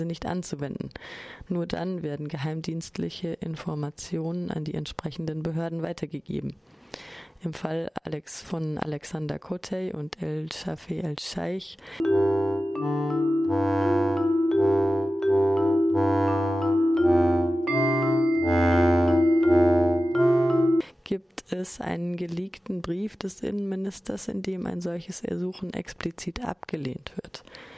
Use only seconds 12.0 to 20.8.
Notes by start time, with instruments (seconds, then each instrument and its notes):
12.05 bass clarinet G2, marimba G4
12.75 bass clarinet D3, marimba D4
13.10 marimba E4
13.47 bass clarinet G2
13.81 marimba F4
14.17 marimba E4
14.51 bass clarinet G2, marimba G4
15.22 bass clarinet G2, marimba G4
15.57 marimba E4
15.92 bass clarinet G2
16.28 marimba D4
16.62 marimba E4
16.97 bass clarinet F2, marimba F4
17.67 bass clarinet C3, marimba D4, crotales C7
18.02 marimba E4
18.38 bass clarinet F2
18.72 marimba F4
19.08 marimba E4
19.43 bass clarinet F2, marimba F4
20.14 bass clarinet C3, marimba F4
20.50 marimba E4